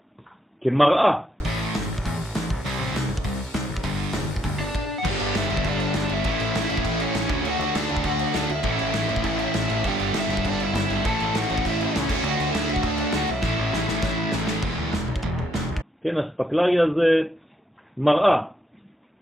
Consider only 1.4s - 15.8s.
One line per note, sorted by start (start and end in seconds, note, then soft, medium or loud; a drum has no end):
1.45 1.65 A1 medium
1.45 1.75 A2 medium
1.45 1.75 E3 loud
1.45 1.75 A3 loud
1.45 kick medium
1.45 open hi-hat medium
1.75 1.86 G1 loud
1.75 1.89 A2 medium
1.75 1.90 E3 medium
1.75 snare loud
1.75 open hi-hat medium
1.91 2.01 A1 medium
1.98 kick medium
2.05 2.15 E2 medium
2.05 2.19 A2 medium
2.05 2.20 E3 medium
2.05 kick loud
2.05 open hi-hat medium
2.21 2.30 A1 medium
2.35 2.45 A1 loud
2.35 2.49 A2 medium
2.35 2.49 E3 medium
2.35 snare loud
2.35 open hi-hat medium
2.50 2.60 C2 medium
2.50 kick loud
2.65 2.75 C2 loud
2.65 2.94 C3 loud
2.65 2.94 G3 loud
2.65 2.95 C4 loud
2.65 open hi-hat medium
2.79 2.89 A1 loud
2.92 3.03 C2 loud
2.92 3.08 C3 medium
2.92 3.09 G3 medium
2.92 snare loud
2.92 open hi-hat medium
3.07 3.18 G1 medium
3.17 kick medium
3.24 3.45 C2 loud
3.24 3.38 C3 medium
3.24 3.39 G3 medium
3.24 kick medium
3.24 open hi-hat medium
3.54 3.64 C2 loud
3.54 3.68 C3 medium
3.54 3.69 G3 medium
3.54 snare loud
3.54 open hi-hat medium
3.68 3.78 A1 medium
3.77 kick medium
3.83 4.04 G1 loud
3.83 4.13 G2 medium
3.83 4.14 D3 loud
3.83 4.14 G3 loud
3.83 kick medium
3.83 open hi-hat medium
4.13 4.23 E1 loud
4.13 4.28 G2 medium
4.13 4.29 D3 medium
4.13 snare loud
4.13 open hi-hat medium
4.28 4.39 G1 medium
4.36 kick medium
4.44 4.55 D2 medium
4.44 4.59 G2 medium
4.44 4.59 D3 medium
4.44 kick medium
4.44 open hi-hat medium
4.58 4.69 G1 medium
4.58 4.95 D4 medium
4.58 4.96 D5 medium
4.75 kick loud
4.75 crash medium
4.98 5.05 F#5 medium
5.03 5.15 G1 medium
5.03 6.08 G2 medium
5.03 5.49 G2 medium
5.03 6.09 D3 medium
5.03 6.09 G3 medium
5.03 6.08 B3 medium
5.03 kick loud
5.03 crash loud
5.03 crash medium
5.07 5.50 D3 loud
5.07 5.49 G3 loud
5.07 6.25 B3 medium
5.07 6.07 D4 loud
5.07 6.25 D4 loud
5.07 5.34 G4 medium
5.07 5.37 G5 medium
5.20 5.31 G1 medium
5.20 crash medium
5.35 5.45 G1 loud
5.35 5.64 E4 medium
5.35 5.67 E5 medium
5.35 snare loud
5.35 crash medium
5.50 5.60 G1 medium
5.50 6.26 G2 medium
5.50 6.24 D3 medium
5.50 6.24 G3 medium
5.50 crash medium
5.57 kick medium
5.64 5.85 G1 medium
5.64 5.95 D4 medium
5.64 kick loud
5.64 crash medium
5.68 5.95 D5 medium
5.80 crash medium
5.94 6.05 G1 medium
5.94 6.10 D4 medium
5.94 6.10 D5 medium
5.94 snare loud
5.94 crash medium
6.08 6.20 G1 medium
6.08 6.24 D3 medium
6.08 6.25 G3 medium
6.08 6.24 B3 medium
6.08 6.23 D4 medium
6.08 crash medium
6.12 6.23 G2 medium
6.12 6.97 E4 medium
6.12 7.04 E5 medium
6.23 6.35 A1 loud
6.23 7.28 A2 medium
6.23 6.69 A2 loud
6.23 7.27 E3 medium
6.23 6.69 E3 loud
6.23 7.29 A3 loud
6.23 6.68 A3 loud
6.23 7.30 C#4 medium
6.23 7.30 E4 loud
6.23 kick loud
6.23 crash medium
6.27 7.30 C#4 loud
6.27 7.30 E4 loud
6.40 6.50 A1 medium
6.40 crash medium
6.55 6.65 A1 loud
6.55 snare loud
6.55 crash loud
6.68 6.80 A1 medium
6.68 7.30 A2 medium
6.68 7.29 E3 medium
6.68 7.32 A3 medium
6.68 crash medium
6.77 kick medium
6.85 7.05 A1 loud
6.85 kick medium
6.85 crash medium
7.00 7.43 C#4 medium
7.00 7.47 C#5 medium
7.00 crash medium
7.15 7.25 A1 loud
7.15 snare loud
7.15 crash medium
7.28 7.40 D2 medium
7.28 8.31 D3 medium
7.28 7.74 D3 medium
7.28 8.32 A3 loud
7.28 7.76 A3 loud
7.28 8.33 D4 loud
7.28 kick loud
7.28 crash medium
7.32 7.75 D4 loud
7.32 8.50 F#4 loud
7.32 8.35 F#4 loud
7.43 7.54 D2 loud
7.43 crash medium
7.49 7.75 F#4 medium
7.49 7.76 F#5 loud
7.59 7.69 D2 loud
7.59 crash medium
7.75 7.85 D2 loud
7.75 8.49 D3 medium
7.75 8.50 A3 medium
7.75 8.03 D4 medium
7.75 8.50 D4 medium
7.75 8.06 D5 medium
7.75 snare loud
7.75 crash loud
7.89 8.00 D2 medium
7.89 crash medium
7.97 kick loud
8.04 8.24 D2 loud
8.04 8.33 F#4 medium
8.04 8.36 F#5 medium
8.04 kick loud
8.04 crash medium
8.19 crash medium
8.32 8.45 D2 medium
8.32 8.48 D3 medium
8.32 8.48 A3 loud
8.32 8.49 D4 medium
8.32 8.50 F#4 loud
8.32 snare loud
8.32 crash medium
8.37 8.50 D5 medium
8.49 8.59 D2 medium
8.49 9.36 E4 medium
8.49 9.40 E5 loud
8.49 crash medium
8.63 8.74 A1 loud
8.63 9.68 A2 medium
8.63 9.08 A2 loud
8.63 9.68 E3 medium
8.63 9.09 E3 loud
8.63 9.68 A3 loud
8.63 9.09 A3 loud
8.63 9.84 C#4 loud
8.63 9.67 C#4 medium
8.63 9.66 E4 medium
8.63 kick loud
8.63 crash medium
8.67 9.85 E4 medium
8.79 8.90 A1 medium
8.79 crash medium
8.93 9.04 A1 loud
8.93 snare loud
8.93 crash medium
9.09 9.19 A1 medium
9.09 9.85 A2 medium
9.09 9.84 E3 medium
9.09 9.84 A3 medium
9.09 crash medium
9.16 kick medium
9.24 9.45 A1 loud
9.24 kick loud
9.24 crash medium
9.39 9.82 E4 medium
9.39 9.87 E5 loud
9.39 crash medium
9.54 9.65 A1 medium
9.54 snare loud
9.54 crash medium
9.67 9.80 A1 medium
9.67 9.81 A2 medium
9.67 9.83 E3 medium
9.67 9.83 A3 medium
9.67 9.83 C#4 medium
9.67 9.82 E4 medium
9.67 crash medium
9.81 9.95 G1 loud
9.81 10.87 G2 medium
9.81 10.28 G2 loud
9.81 10.88 D3 medium
9.81 10.88 G3 medium
9.81 10.89 B3 medium
9.81 kick loud
9.81 crash medium
9.85 10.29 D3 loud
9.85 10.28 G3 loud
9.85 11.05 B3 medium
9.85 10.87 D4 loud
9.85 11.06 D4 loud
9.85 10.14 G4 medium
9.85 10.14 G5 loud
9.99 10.10 G1 medium
9.99 crash medium
10.13 10.24 G1 loud
10.13 snare loud
10.13 crash loud
10.20 10.45 E4 medium
10.20 10.45 E5 medium
10.27 10.38 G1 medium
10.27 11.04 D3 medium
10.27 11.04 G3 medium
10.27 crash medium
10.32 11.05 G2 medium
10.37 kick loud
10.45 10.65 G1 loud
10.45 10.60 D4 medium
10.45 kick loud
10.45 crash medium
10.50 10.64 D5 medium
10.60 11.03 E4 medium
10.60 11.08 E5 loud
10.60 crash medium
10.73 10.84 G1 loud
10.73 snare loud
10.73 crash medium
10.88 11.00 G#1 medium
10.88 11.05 D3 medium
10.88 11.04 G3 medium
10.88 11.04 B3 medium
10.88 11.03 D4 medium
10.88 crash medium
10.93 11.04 G2 medium
11.04 11.15 A1 loud
11.04 12.09 A2 medium
11.04 11.49 A2 loud
11.04 12.08 E3 medium
11.04 11.50 E3 loud
11.04 12.09 A3 medium
11.04 12.09 C#4 medium
11.04 12.10 C#4 medium
11.04 12.10 E4 medium
11.04 12.10 E4 loud
11.04 11.33 A4 medium
11.04 11.33 A5 loud
11.04 kick loud
11.04 crash medium
11.08 11.51 A3 loud
11.20 11.30 A1 loud
11.20 crash medium
11.34 11.44 A1 loud
11.34 11.63 F#4 medium
11.34 snare loud
11.34 crash medium
11.38 11.66 F#5 loud
11.50 11.60 A1 medium
11.50 12.11 E3 medium
11.50 12.11 A3 medium
11.50 crash medium
11.55 12.09 A2 medium
11.55 kick medium
11.65 11.85 A1 medium
11.65 11.79 E4 medium
11.65 11.81 E5 loud
11.65 kick medium
11.65 crash medium
11.81 12.23 C#4 medium
11.81 12.28 C#5 loud
11.81 crash medium
11.95 12.06 C#2 loud
11.95 snare loud
11.95 crash medium
12.08 12.20 D2 medium
12.08 13.10 D3 loud
12.08 12.53 D3 medium
12.08 13.12 A3 medium
12.08 12.56 A3 loud
12.08 13.13 D4 loud
12.08 12.55 D4 loud
12.08 13.14 F#4 loud
12.08 kick loud
12.08 crash loud
12.12 13.30 F#4 loud
12.23 12.34 D2 loud
12.23 crash medium
12.27 12.47 F#4 medium
12.27 12.50 F#5 loud
12.40 12.50 D2 loud
12.40 crash medium
12.51 12.64 D2 loud
12.51 13.28 D3 medium
12.51 12.70 E4 medium
12.51 12.72 E5 loud
12.51 crash loud
12.55 13.29 A3 medium
12.55 13.30 D4 medium
12.55 snare loud
12.69 12.79 D2 medium
12.69 crash medium
12.73 12.86 F#4 medium
12.73 12.87 F#5 medium
12.73 kick medium
12.83 13.04 D2 loud
12.83 13.13 D4 medium
12.83 13.16 D5 medium
12.83 kick loud
12.83 crash medium
12.98 crash medium
13.11 13.24 D2 medium
13.11 13.27 D3 medium
13.11 13.28 A3 medium
13.11 13.28 D4 medium
13.11 13.29 F#4 medium
13.11 13.29 F#4 loud
13.11 snare loud
13.11 crash medium
13.16 13.30 F#5 loud
13.27 13.39 B1 medium
13.27 14.31 E4 medium
13.27 14.35 E5 medium
13.27 crash medium
13.42 13.53 A1 loud
13.42 14.47 A2 medium
13.42 13.88 A2 loud
13.42 14.48 E3 loud
13.42 13.89 E3 loud
13.42 14.47 A3 loud
13.42 14.46 C#4 medium
13.42 14.64 C#4 loud
13.42 14.44 E4 loud
13.42 14.64 E4 medium
13.42 kick loud
13.42 snare medium
13.46 13.87 A3 loud
13.59 13.69 A1 loud
13.73 13.84 A1 loud
13.73 snare medium
13.88 13.99 A1 medium
13.88 14.63 A2 medium
13.88 14.63 E3 medium
13.88 14.63 A3 medium
13.88 snare medium
14.03 14.24 A1 medium
14.03 kick loud
14.03 snare medium
14.32 14.44 A1 loud
14.32 snare loud
14.46 14.59 A1 medium
14.46 14.64 A2 medium
14.46 14.63 E3 medium
14.46 14.63 A3 medium
14.46 14.63 C#4 medium
14.46 14.62 E4 medium
14.46 snare loud
14.62 14.74 E1 loud
14.62 14.93 E2 medium
14.62 14.93 B2 medium
14.62 14.94 E3 loud
14.62 14.92 G#3 medium
14.62 14.94 B3 medium
14.62 kick loud
14.62 floor tom medium
14.62 crash medium
14.77 14.88 D2 medium
14.77 floor tom medium
14.93 15.03 E1 medium
14.93 15.09 E2 medium
14.93 15.09 B2 medium
14.93 15.07 E3 medium
14.93 15.08 G#3 medium
14.93 snare loud
14.93 floor tom medium
15.07 15.18 B1 medium
15.07 floor tom medium
15.16 kick medium
15.23 15.44 E1 medium
15.23 15.38 E2 medium
15.23 15.39 B2 medium
15.23 15.38 E3 medium
15.23 15.38 G#3 medium
15.23 kick loud
15.23 floor tom medium
15.39 floor tom medium
15.54 15.64 E1 medium
15.54 15.69 E2 medium
15.54 15.69 B2 medium
15.54 15.68 E3 medium
15.54 15.68 G#3 medium
15.54 snare loud
15.54 floor tom medium
15.69 15.80 B1 medium
15.69 floor tom medium
15.77 kick medium